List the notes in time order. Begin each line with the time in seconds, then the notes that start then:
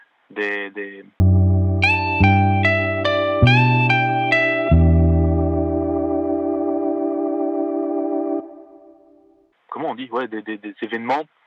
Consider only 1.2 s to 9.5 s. Already playing: F#2 D4 E4 G4
1.84 A5
2.20 G2 G5
2.65 E5
3.05 D5
3.42 B2
3.47 A5
3.90 G5
4.32 E5
4.71 E2 D4 E4 G4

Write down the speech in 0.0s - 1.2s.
des, des